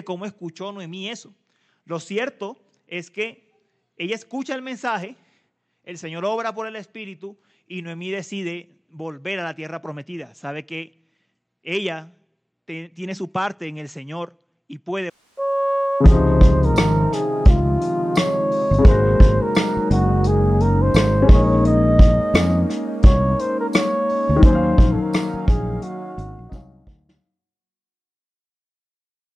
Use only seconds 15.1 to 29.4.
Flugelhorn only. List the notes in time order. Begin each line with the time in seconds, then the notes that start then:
15.39 C#5
16.10 C5
16.65 A#4
17.14 G#4
17.49 F4
18.17 C#5
18.88 C5
19.43 A#4
19.92 F#4
20.27 G#4
20.61 A#4
20.82 C5
21.31 C#5
21.66 D#5
23.05 C#5
23.40 C5
23.60 A#4
23.75 C#5
24.44 C5
24.92 A4
25.01 A#4
25.48 G#4
25.83 F#4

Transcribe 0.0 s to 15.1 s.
cómo escuchó Noemí eso. Lo cierto es que ella escucha el mensaje, el Señor obra por el Espíritu y Noemí decide volver a la tierra prometida. Sabe que ella tiene su parte en el Señor y puede